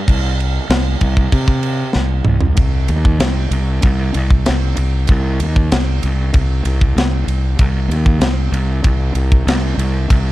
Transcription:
0.08 C2, kick, crash
0.40 crash
0.69 C2, snare, crash
1.01 C2, kick, crash
1.17 kick
1.32 C3, kick, crash
1.48 kick
1.63 crash
1.93 C2, snare
2.25 C2, mid tom
2.41 floor tom
2.57 C2, kick, ride
2.88 D#2, ride
3.05 kick
3.19 C2, snare, ride
3.51 C2, ride
3.82 C2, kick, ride
4.14 C2, ride
4.30 kick
4.46 C2, snare, ride
4.77 C2, ride
5.07 C2, kick, ride
5.40 D#2, ride
5.56 kick
5.72 C2, snare, ride
6.03 C2, ride
6.34 C2, kick, ride
6.65 C2, ride
6.81 kick
6.96 C2, snare, ride
7.27 C2, ride
7.59 C2, kick, ride
7.89 D#2, ride
8.06 kick
8.20 C2, snare, ride
8.52 C2, ride
8.84 C2, kick, ride
9.15 C2, ride
9.32 kick
9.47 C2, snare, ride
9.78 C2, ride
10.10 C2, kick, ride

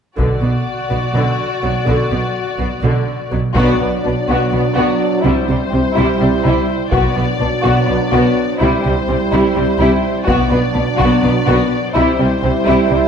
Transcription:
0.17 B1 B2 D3 F#4 D5, taiko
0.42 B1 B2 B3
0.89 B1 B2 B3
1.14 B1 B2 D3
1.62 B1 B2 F#3
1.86 B1 B2 D3
2.10 B1 B2 B3
2.58 B1 B2 B3
2.83 B1 B2 D3
3.31 B1 B2 F#3
3.55 B1 B2 F#3 B3 D4 F#4 D5, taiko
3.80 B1 B2 B3
4.04 B1 B2 B3 D4
4.28 B1 B2 B3 F#4
4.52 B1 B2 B3
4.76 B1 B2 B3 F#4
5.23 C2 C3 G3 E4 C5
5.47 C2 C3 G3
5.71 C2 C3 G3 C4
5.95 C2 C3 G3 E4
6.20 C2 C3 G3
6.44 C2 C3 G3 E4
6.92 B1 B2 F#3 B3 D4 F#4 D5, taiko
7.16 B1 B2 B3
7.39 B1 B2 B3 D4
7.63 B1 B2 B3 F#4
7.87 B1 B2 B3
8.11 B1 B2 B3 F#4
8.60 C2 C3 G3 E4 C5
8.83 C2 C3 G3
9.08 C2 C3 G3 C4
9.32 C2 C3 G3 E4
9.55 C2 C3 G3
9.79 C2 C3 G3 E4
10.27 B1 B2 F#3 B3 D4 F#4 D5, taiko
10.50 B1 B2 B3
10.74 B1 B2 B3 D4
10.97 B1 B2 F#4, taiko
11.02 B3
11.22 B1 B2 B3
11.47 B1 B2 B3 F#4
11.95 C2 C3 G3 E4 C5
12.19 C2 C3 G3
12.42 C2 C3 G3 C4
12.66 C2 C3 G3 E4
12.90 C2 C3 G3

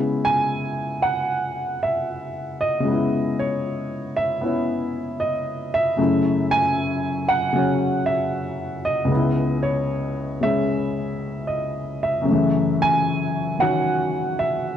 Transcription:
Already playing: C#3 G#3 B3 E4 E5
0.25 G#5
1.02 F#5
1.83 E5
2.61 D#5
2.80 C#3
2.84 G#3 B3
2.92 E4
3.39 C#5
4.16 E5
4.41 B3 C#4 E4
5.20 D#5
5.74 E5
5.97 F#2 C#3 A3
6.02 E4
6.51 G#5
7.29 F#5
7.53 C#3 F#3 C#4
8.06 E5
8.85 D#5
9.05 C#2 C#3
9.12 B3 E4
9.63 C#5
10.41 C#3 G#3 C#4 E5
11.47 D#5
12.03 E5
12.21 F#2 C#3
12.28 E3 A3
12.82 G#5
13.59 D#3 C#4 F#4 F#5
14.39 E5

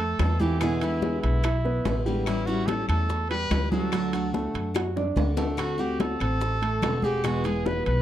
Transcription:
Already playing: F2 A4
0.00 A3 A4
0.19 E2 E3 A3 C4 F4, high bongo, low bongo, high conga, high timbale, low timbale, claves
0.39 E3 A3 C4 E4 F4 G4, high bongo, high conga
0.60 B2 D3 E3 G#3 B3 E4 G#4, high bongo, high conga, high timbale, claves
0.81 D3 G#3 B3 E4, high bongo, high conga, high timbale
1.02 G#3 G#4, high bongo, high conga, low timbale
1.22 B1 E4, high bongo, high conga, high timbale
1.43 E4 E5, muted steel-string acoustic guitar stroke, high bongo, high conga, high timbale, claves
1.65 B3 B4, high bongo, high conga
1.85 A1 D3 G#3 B3 E4, high bongo, low bongo, high conga, high timbale, low timbale
2.05 D3 G3 G#3 B3 E4 G4
2.24 E3 G3 C#4 E4, high bongo, high conga, high timbale, claves
2.29 E4
2.46 G3 C#4 E4 F#4 E5, high bongo, high conga
2.67 A4, high bongo, high conga, high timbale, low timbale
2.88 E2 A3 A4, high bongo, high timbale, claves
3.09 muted steel-string acoustic guitar stroke, high bongo, high conga
3.30 G3 G4 B4, high conga, high timbale
3.51 D2 E3 G3 C#4 E4, high bongo, low bongo, high conga, high timbale, low timbale, claves
3.71 F#3 G3 C#4 E4 F#4 A4, high bongo, high conga
3.92 D3 F#3 A3 D4 F#4, high bongo, high conga, high timbale, claves
4.13 A3 D4 F#4, high bongo, high conga, high timbale
4.34 A3 A4, high bongo, high conga, low timbale
4.54 F#2, high bongo, high conga, high timbale
4.74 F#4 F#5, muted steel-string acoustic guitar stroke, high bongo, high conga, high timbale, claves
4.96 D4 D5, low bongo, high conga
5.16 D2 D3 A3 D4 F#4, low bongo, high conga, high timbale
5.37 A3 D4 F#4 A4, low bongo, low timbale
5.57 D3 A3 C4 F#4, high bongo, high conga, high timbale, claves
5.78 A3 C4 F#4 G4 F#5, high bongo, high conga
6.00 A4, high bongo, high conga, high timbale, low timbale
6.20 A1 C4 A4 C5, high bongo, high timbale, claves
6.41 muted steel-string acoustic guitar stroke, high bongo, high conga
6.62 A3 A4, high conga, high timbale
6.82 E1 D3 A3 C4 F#4, high bongo, low bongo, high conga, high timbale, low timbale, claves
7.02 G#3 A3 C4 F#4 G4 G#4, high bongo, high conga
7.24 B2 E3 G#3 B3 E4 F#4 G#4, high bongo, high conga, high timbale, claves
7.44 E3 G#3 B3 E4 G#4, high bongo, high conga, high timbale
7.66 B3 B4, high bongo, high conga, low timbale
7.86 B1 B4, high bongo, high conga, high timbale

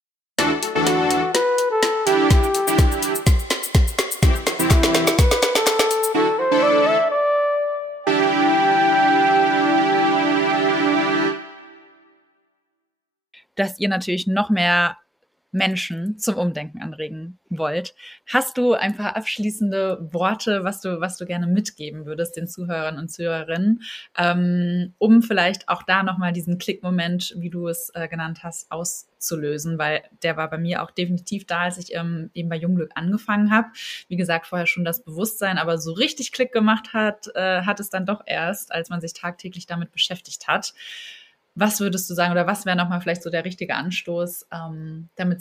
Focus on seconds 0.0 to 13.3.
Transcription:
0.38 E3 D4 F#4 A4, snare, closed hi-hat
0.62 F#4 A4, closed hi-hat
0.75 E3 D4 F#4 A4
0.87 F#4, snare, closed hi-hat
1.11 closed hi-hat
1.34 B4, snare, closed hi-hat
1.58 closed hi-hat
1.71 A4
1.83 snare, closed hi-hat
2.06 D4 E4 G4, closed hi-hat
2.31 G4, kick, snare, closed hi-hat, shaker
2.43 shaker
2.54 E4 A4, closed hi-hat, shaker
2.67 D4 E4 G4, shaker
2.79 kick, snare, closed hi-hat, shaker
2.92 shaker
3.03 closed hi-hat, shaker
3.15 shaker
3.27 kick, snare, closed hi-hat, shaker
3.39 shaker
3.50 snare, closed hi-hat, shaker
3.63 shaker
3.75 kick, snare, closed hi-hat, shaker
3.88 shaker
3.99 snare, closed hi-hat, shaker
4.11 shaker
4.22 E3 C4 E4 G4, kick, snare, closed hi-hat, shaker
4.35 shaker
4.46 E4 F#4, snare, closed hi-hat, shaker
4.59 E3 C4 E4 G4, shaker
4.71 E4, kick, snare, clap, closed hi-hat, shaker
4.83 snare, shaker
4.95 snare, closed hi-hat, shaker
5.07 snare, shaker
5.19 B4, kick, snare, closed hi-hat, shaker
5.31 snare, shaker
5.42 snare, closed hi-hat, shaker
5.55 A4, snare, shaker
5.67 snare, clap, closed hi-hat, shaker
5.79 snare, shaker
5.91 closed hi-hat, shaker
6.03 shaker
6.14 D4 E4 F#4 A4
6.38 E4 F#4 C5
6.51 D4 E4 A4
6.63 D5
6.87 E5
7.11 D5
8.07 D4 E4 G4 G5

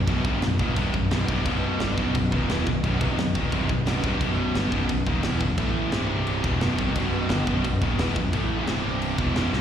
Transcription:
Already playing: B3 F#4 B4 D#5
0.07 B0 B1 F#2 B2, kick, crash
0.25 C1 C2 G2 C3, kick
0.42 B0 B1 F#2, snare, crash
0.59 D#1 D#2 A#2 D#3, kick
0.76 C1 C2 G2 C3, kick, crash
0.94 B0 B1 F#2, kick
1.11 B0 B1 F#2 B2, snare, crash
1.28 C1 C2 G2 C3, kick
1.46 B0 B1 F#2 B2, kick, crash
1.80 G1 G2 D3 G3, snare, crash
1.98 B0 B1 F#2 B2, kick
2.15 B0 B1 F#2, kick, crash
2.32 D#1 D#2 A#2 D#3, kick
2.50 E1 E2 B2 E3, snare, crash
2.67 B0 B1 F#2, kick
2.84 B0 B1 F#2 B2, kick, crash
3.01 C1 C2 G2 C3, kick
3.18 B0 B1 F#2, snare, crash
3.35 D#1 D#2 A#2 D#3, kick
3.52 C1 C2 G2 C3, kick, crash
3.69 B0 B1 F#2, kick
3.86 B0 B1 F#2 B2, snare, crash
4.04 C1 C2 G2 C3, kick
4.21 B0 B1 F#2 B2, kick, crash
4.55 G1 G2 D3 G3, snare, crash
4.71 B0 B1 F#2 B2, kick
4.89 B0 B1 F#2, kick, crash
5.07 D#1 D#2 A#2 D#3, kick
5.23 E1 E2 B2 E3, snare, crash
5.41 B0 B1 F#2, kick
5.57 A1 A2 E3 A3 E4 A4, kick, crash
5.92 C1 C2 G2 C3 G3 C4 C5, snare, crash
6.27 crash
6.44 E1 E2 B2 E3 B3 F#4 B4 D#5, kick
6.61 B0 B1 F#2 B2, snare, crash
6.78 C1 C2 G2 C3, kick
6.96 B0 B1 F#2 B2, kick, crash
7.30 G1 G2 D3 G3, snare, crash
7.47 B0 B1 F#2 B2, kick
7.64 B0 B1 F#2, kick, crash
7.81 D#1 D#2 A#2 D#3, kick
7.99 E1 E2 B2 E3, snare, crash
8.16 B0 B1 F#2, kick
8.33 A1 A2 E3 A3 E4 A4, kick, crash
8.66 C1 C2 G2 C3 G3 C4 C5, snare, crash
9.02 crash
9.18 E1 E2 B2 E3 B3 F#4 B4 D#5, kick
9.36 B0 B1 F#2 B2, snare, crash
9.53 C1 C2 G2 C3, snare

